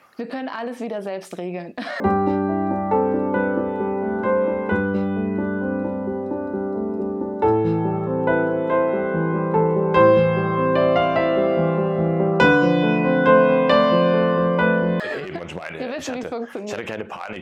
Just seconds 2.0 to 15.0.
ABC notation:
X:1
M:6/8
L:1/16
Q:3/8=46
K:Am
V:1 name="Grand piano"
G4 A2 B4 c2 | B8- B2 z2 | A4 B2 c4 A2 | c4 d f e6 |
B4 c2 d4 B2 |]
V:2 name="Grand piano" clef=bass
G,, D E D C D G, D G, A, G, D | G,, G, A, D C D G, D G, A, G, D | A,, E, G, C E C E G, E, G, E, G, | A,, E, G, C E C E G, E, G, E, G, |
D, F, A, C A, C A, F, A, F, A, F, |]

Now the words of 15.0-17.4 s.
Ich meine, wir wissen, ich, hatte, ich hatte keine Panik.